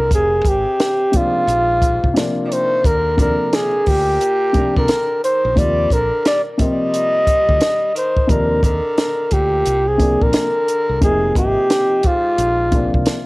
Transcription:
Already playing: tenor saxophone D3, flugelhorn A#4
0.11 fingered electric bass F1, tenor saxophone C3, flugelhorn G#4, kick, closed hi-hat
0.45 fingered electric bass G#1, tenor saxophone C3, flugelhorn G4, kick, closed hi-hat
0.80 snare, closed hi-hat
1.12 tenor saxophone G#2, upright piano C3 F3 A#3 D4, kick, closed hi-hat
1.17 flugelhorn F4
1.47 fingered electric bass A#1, closed hi-hat
1.82 kick, closed hi-hat
2.04 fingered electric bass C2, kick
2.14 upright piano C3 F3 A#3 D4, snare, closed hi-hat
2.45 tenor saxophone F3, flugelhorn D5
2.50 tenor saxophone D#3, flugelhorn C5, closed hi-hat
2.83 fingered electric bass D#2, tenor saxophone D3, flugelhorn A#4, kick, closed hi-hat
3.17 upright piano C3 F3 A#3 D4, tenor saxophone D3, flugelhorn A#4, kick, closed hi-hat
3.52 tenor saxophone D3, flugelhorn G#4, snare, closed hi-hat
3.86 fingered electric bass D2, tenor saxophone A#2, flugelhorn G4, kick, open hi-hat
4.21 closed hi-hat
4.53 upright piano C3 F3 A#3 D4, kick, closed hi-hat
4.76 fingered electric bass C2, tenor saxophone D3, flugelhorn A#4, kick
4.88 snare, closed hi-hat
5.23 tenor saxophone D#3, flugelhorn C5, closed hi-hat
5.45 fingered electric bass A#1
5.55 fingered electric bass D#2, upright piano C3 F3 A#3 F4, tenor saxophone G3, flugelhorn D5, kick, closed hi-hat
5.90 fingered electric bass A#1, tenor saxophone D3, flugelhorn A#4, kick, closed hi-hat
6.25 tenor saxophone G3, flugelhorn D5, snare, closed hi-hat
6.58 upright piano C3 F3 A#3 C4, tenor saxophone G3, kick, closed hi-hat
6.62 flugelhorn D#5
6.94 closed hi-hat
7.27 kick, closed hi-hat
7.49 fingered electric bass D2, kick
7.61 snare, closed hi-hat
7.95 tenor saxophone D#3, flugelhorn C5, closed hi-hat
8.17 kick
8.27 fingered electric bass D#2, upright piano C3 F3 A#3, tenor saxophone D3, flugelhorn A#4, kick, closed hi-hat
8.31 upright piano D4
8.63 tenor saxophone D3, flugelhorn A#4, kick, closed hi-hat
8.98 snare, closed hi-hat
9.31 fingered electric bass D2, tenor saxophone A#2, flugelhorn G4, kick, closed hi-hat
9.66 fingered electric bass C2, closed hi-hat
9.88 tenor saxophone C3, flugelhorn G#4
9.98 upright piano C3 F3 A#3 D4, kick, closed hi-hat
10.22 fingered electric bass A#1, tenor saxophone D3, flugelhorn A#4, kick
10.33 snare, closed hi-hat
10.68 closed hi-hat
10.89 fingered electric bass C2
11.01 fingered electric bass F1, upright piano C3 F3 A#3 D#4, tenor saxophone C3, flugelhorn G#4, kick, closed hi-hat
11.35 fingered electric bass G#1, tenor saxophone C3, flugelhorn G4, kick, closed hi-hat
11.70 snare, closed hi-hat
12.03 tenor saxophone G#2, flugelhorn F4, kick, closed hi-hat
12.38 fingered electric bass A#1, closed hi-hat
12.71 upright piano C3 F3 A#3 D4, kick, closed hi-hat
12.94 fingered electric bass C2, kick
13.06 snare, closed hi-hat

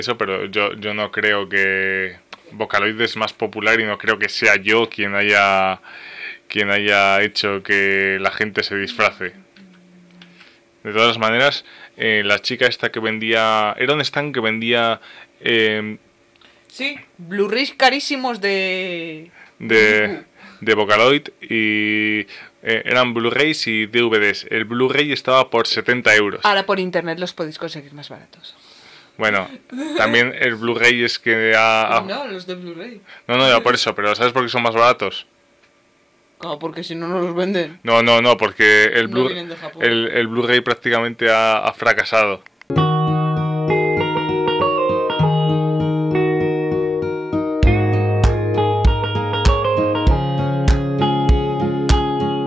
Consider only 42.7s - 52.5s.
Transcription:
Already playing: steel-string acoustic guitar C#4 F4 G#4
42.76 steel-string acoustic guitar D#3, clean electric guitar F#4
43.07 steel-string acoustic guitar D#4
43.36 steel-string acoustic guitar A#4
43.68 steel-string acoustic guitar F#4, clean electric guitar G#4
43.97 steel-string acoustic guitar A#4, clean electric guitar A#4
44.17 clean electric guitar A#4
44.29 steel-string acoustic guitar F#4
44.48 clean electric guitar A#4
44.60 steel-string acoustic guitar A#4, clean electric guitar C#5
44.78 clean electric guitar C5
44.89 steel-string acoustic guitar D#4
45.10 clean electric guitar A#4
45.19 steel-string acoustic guitar D#3
45.23 clean electric guitar G#4
45.49 steel-string acoustic guitar D#4
45.80 steel-string acoustic guitar A#4
46.11 steel-string acoustic guitar F#4
46.15 clean electric guitar F#4
46.40 steel-string acoustic guitar A#4
46.71 steel-string acoustic guitar F#4
47.02 steel-string acoustic guitar A#4
47.33 steel-string acoustic guitar D#4
47.63 steel-string acoustic guitar G#2, nylon-string guitar A#3, kick
47.67 clean electric guitar F#4
47.92 steel-string acoustic guitar D#4, nylon-string guitar D#4
48.24 nylon-string guitar G#4, steel-string acoustic guitar A#4, kick, clap
48.29 clean electric guitar F4
48.54 nylon-string guitar A#3, steel-string acoustic guitar G#4, clean electric guitar G#4
48.84 nylon-string guitar D#4, steel-string acoustic guitar A#4, clean electric guitar A#4, kick
49.04 clean electric guitar A#4
49.15 nylon-string guitar A#3, steel-string acoustic guitar G#4
49.33 clean electric guitar A#4
49.46 nylon-string guitar G#4, steel-string acoustic guitar A#4, clean electric guitar C#5, kick, clap
49.65 clean electric guitar C5
49.77 nylon-string guitar A#3, steel-string acoustic guitar D#4
49.95 clean electric guitar A#4
50.07 steel-string acoustic guitar C#3, nylon-string guitar F3, kick
50.11 clean electric guitar G#4
50.38 nylon-string guitar C#4, steel-string acoustic guitar C#4
50.68 nylon-string guitar G#4, steel-string acoustic guitar G#4, kick, clap
50.98 nylon-string guitar G#3, steel-string acoustic guitar F4, clean electric guitar G#4
51.29 nylon-string guitar C#4, steel-string acoustic guitar G#4, kick
51.60 nylon-string guitar G#3, steel-string acoustic guitar F4
51.90 nylon-string guitar G#4, steel-string acoustic guitar G#4, clean electric guitar G#4, kick, clap
52.20 nylon-string guitar G#3, steel-string acoustic guitar C#4

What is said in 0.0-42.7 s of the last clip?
eso, pero yo, yo no creo que Vocaloid es más popular y no creo que sea yo quien haya quien haya hecho que la gente se disfrace. De todas maneras, eh, la chica esta que vendía... Era un stand que vendía eh, Sí, Blu-rays carísimos de... de, de Vocaloid y eh, eran Blu-rays y DVDs. El Blu-ray estaba por 70 euros. Ahora por internet los podéis conseguir más baratos. Bueno, también el Blu-ray es que ha... ha- No, los de Blu-ray. No, no, ya por eso, pero ¿sabes por qué son más baratos? No, porque si no, no los venden. No, no, no, porque el, No Blu- Japón. el, el Blu-ray prácticamente ha, ha fracasado.